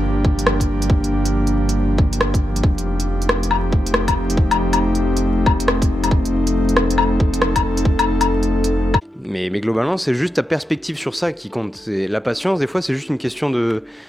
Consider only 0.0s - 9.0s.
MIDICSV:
0, 0, Header, 1, 4, 480
1, 0, Start_track
1, 0, Tempo, 434783
1, 991, Time_signature, 4, 2, 24, 8
1, 9945, End_track
2, 0, Start_track
2, 0, Title_t, "Analog synth pad"
2, 0, Program_c, 0, 89
2, 0, Note_on_c, 0, 53, 80
2, 0, Note_on_c, 0, 55, 75
2, 0, Note_on_c, 0, 58, 74
2, 0, Note_on_c, 0, 62, 73
2, 0, Note_on_c, 0, 67, 88
2, 2860, Note_off_c, 0, 58, 0
2, 2861, Note_off_c, 0, 62, 0
2, 2862, Note_off_c, 0, 67, 0
2, 2863, Note_off_c, 0, 55, 0
2, 2908, Note_on_c, 0, 60, 74
2, 2908, Note_on_c, 0, 67, 91
2, 2909, Note_on_c, 0, 63, 74
2, 2910, Note_on_c, 0, 57, 76
2, 6711, Note_off_c, 0, 67, 0
2, 6739, Note_on_c, 0, 69, 91
2, 9945, Note_off_c, 0, 53, 0
2, 9945, Note_off_c, 0, 57, 0
2, 9945, Note_off_c, 0, 60, 0
2, 9945, Note_off_c, 0, 63, 0
2, 9945, Note_off_c, 0, 69, 0
2, 9945, End_track
3, 0, Start_track
3, 0, Title_t, "Sub bass"
3, 0, Program_c, 1, 38
3, 0, Note_on_c, 1, 31, 84
3, 2892, Note_off_c, 1, 31, 0
3, 2909, Note_on_c, 1, 29, 86
3, 9945, Note_off_c, 1, 29, 0
3, 9945, End_track
4, 0, Start_track
4, 0, Title_t, "Drums"
4, 270, Note_on_c, 9, 36, 104
4, 380, Note_off_c, 9, 36, 0
4, 427, Note_on_c, 9, 42, 52
4, 513, Note_on_c, 9, 37, 103
4, 537, Note_off_c, 9, 42, 0
4, 624, Note_off_c, 9, 37, 0
4, 663, Note_on_c, 9, 36, 60
4, 670, Note_on_c, 9, 42, 41
4, 774, Note_off_c, 9, 36, 0
4, 781, Note_off_c, 9, 42, 0
4, 906, Note_on_c, 9, 42, 53
4, 990, Note_on_c, 9, 36, 115
4, 1016, Note_off_c, 9, 42, 0
4, 1100, Note_off_c, 9, 36, 0
4, 1149, Note_on_c, 9, 42, 30
4, 1259, Note_off_c, 9, 42, 0
4, 1385, Note_on_c, 9, 42, 53
4, 1496, Note_off_c, 9, 42, 0
4, 1623, Note_on_c, 9, 42, 29
4, 1734, Note_off_c, 9, 42, 0
4, 1865, Note_on_c, 9, 42, 54
4, 1976, Note_off_c, 9, 42, 0
4, 2189, Note_on_c, 9, 36, 97
4, 2299, Note_off_c, 9, 36, 0
4, 2348, Note_on_c, 9, 42, 52
4, 2435, Note_on_c, 9, 37, 103
4, 2458, Note_off_c, 9, 42, 0
4, 2545, Note_off_c, 9, 37, 0
4, 2582, Note_on_c, 9, 36, 102
4, 2590, Note_on_c, 9, 42, 41
4, 2693, Note_off_c, 9, 36, 0
4, 2701, Note_off_c, 9, 42, 0
4, 2828, Note_on_c, 9, 42, 51
4, 2909, Note_on_c, 9, 36, 114
4, 2938, Note_off_c, 9, 42, 0
4, 3019, Note_off_c, 9, 36, 0
4, 3072, Note_on_c, 9, 42, 29
4, 3183, Note_off_c, 9, 42, 0
4, 3309, Note_on_c, 9, 42, 52
4, 3420, Note_off_c, 9, 42, 0
4, 3551, Note_on_c, 9, 42, 29
4, 3633, Note_on_c, 9, 37, 99
4, 3662, Note_off_c, 9, 42, 0
4, 3744, Note_off_c, 9, 37, 0
4, 3788, Note_on_c, 9, 42, 51
4, 3872, Note_on_c, 9, 77, 57
4, 3899, Note_off_c, 9, 42, 0
4, 3982, Note_off_c, 9, 77, 0
4, 4111, Note_on_c, 9, 36, 99
4, 4221, Note_off_c, 9, 36, 0
4, 4266, Note_on_c, 9, 42, 51
4, 4348, Note_on_c, 9, 37, 101
4, 4376, Note_off_c, 9, 42, 0
4, 4458, Note_off_c, 9, 37, 0
4, 4503, Note_on_c, 9, 42, 41
4, 4503, Note_on_c, 9, 77, 54
4, 4504, Note_on_c, 9, 36, 58
4, 4613, Note_off_c, 9, 42, 0
4, 4613, Note_off_c, 9, 77, 0
4, 4614, Note_off_c, 9, 36, 0
4, 4745, Note_on_c, 9, 42, 50
4, 4828, Note_on_c, 9, 36, 111
4, 4855, Note_off_c, 9, 42, 0
4, 4939, Note_off_c, 9, 36, 0
4, 4982, Note_on_c, 9, 42, 28
4, 4982, Note_on_c, 9, 77, 62
4, 5092, Note_off_c, 9, 42, 0
4, 5092, Note_off_c, 9, 77, 0
4, 5223, Note_on_c, 9, 42, 52
4, 5223, Note_on_c, 9, 77, 51
4, 5333, Note_off_c, 9, 42, 0
4, 5333, Note_off_c, 9, 77, 0
4, 5465, Note_on_c, 9, 42, 29
4, 5575, Note_off_c, 9, 42, 0
4, 5703, Note_on_c, 9, 42, 50
4, 5813, Note_off_c, 9, 42, 0
4, 6030, Note_on_c, 9, 36, 94
4, 6030, Note_on_c, 9, 77, 51
4, 6140, Note_off_c, 9, 36, 0
4, 6140, Note_off_c, 9, 77, 0
4, 6182, Note_on_c, 9, 42, 50
4, 6270, Note_on_c, 9, 37, 96
4, 6292, Note_off_c, 9, 42, 0
4, 6381, Note_off_c, 9, 37, 0
4, 6422, Note_on_c, 9, 36, 97
4, 6426, Note_on_c, 9, 42, 40
4, 6533, Note_off_c, 9, 36, 0
4, 6536, Note_off_c, 9, 42, 0
4, 6664, Note_on_c, 9, 42, 50
4, 6664, Note_on_c, 9, 77, 35
4, 6748, Note_on_c, 9, 36, 105
4, 6774, Note_off_c, 9, 42, 0
4, 6774, Note_off_c, 9, 77, 0
4, 6859, Note_off_c, 9, 36, 0
4, 6905, Note_on_c, 9, 42, 28
4, 7015, Note_off_c, 9, 42, 0
4, 7143, Note_on_c, 9, 42, 54
4, 7253, Note_off_c, 9, 42, 0
4, 7384, Note_on_c, 9, 42, 29
4, 7469, Note_on_c, 9, 37, 95
4, 7494, Note_off_c, 9, 42, 0
4, 7579, Note_off_c, 9, 37, 0
4, 7622, Note_on_c, 9, 42, 52
4, 7704, Note_on_c, 9, 77, 62
4, 7733, Note_off_c, 9, 42, 0
4, 7815, Note_off_c, 9, 77, 0
4, 7948, Note_on_c, 9, 36, 97
4, 8059, Note_off_c, 9, 36, 0
4, 8098, Note_on_c, 9, 42, 51
4, 8186, Note_on_c, 9, 37, 95
4, 8208, Note_off_c, 9, 42, 0
4, 8297, Note_off_c, 9, 37, 0
4, 8342, Note_on_c, 9, 36, 54
4, 8342, Note_on_c, 9, 42, 42
4, 8342, Note_on_c, 9, 77, 59
4, 8453, Note_off_c, 9, 36, 0
4, 8453, Note_off_c, 9, 42, 0
4, 8453, Note_off_c, 9, 77, 0
4, 8581, Note_on_c, 9, 42, 51
4, 8669, Note_on_c, 9, 36, 109
4, 8692, Note_off_c, 9, 42, 0
4, 8780, Note_off_c, 9, 36, 0
4, 8822, Note_on_c, 9, 42, 29
4, 8822, Note_on_c, 9, 77, 66
4, 8932, Note_off_c, 9, 42, 0
4, 8932, Note_off_c, 9, 77, 0
4, 9063, Note_on_c, 9, 42, 56
4, 9063, Note_on_c, 9, 77, 54
4, 9173, Note_off_c, 9, 42, 0
4, 9173, Note_off_c, 9, 77, 0
4, 9305, Note_on_c, 9, 42, 30
4, 9415, Note_off_c, 9, 42, 0
4, 9540, Note_on_c, 9, 42, 54
4, 9651, Note_off_c, 9, 42, 0
4, 9868, Note_on_c, 9, 77, 53
4, 9870, Note_on_c, 9, 36, 94
4, 9945, Note_off_c, 9, 36, 0
4, 9945, Note_off_c, 9, 77, 0
4, 9945, End_track
0, 0, End_of_file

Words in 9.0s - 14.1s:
Mais, mais globalement, c'est juste ta perspective sur ça qui compte. La patience, des fois, c'est juste une question de,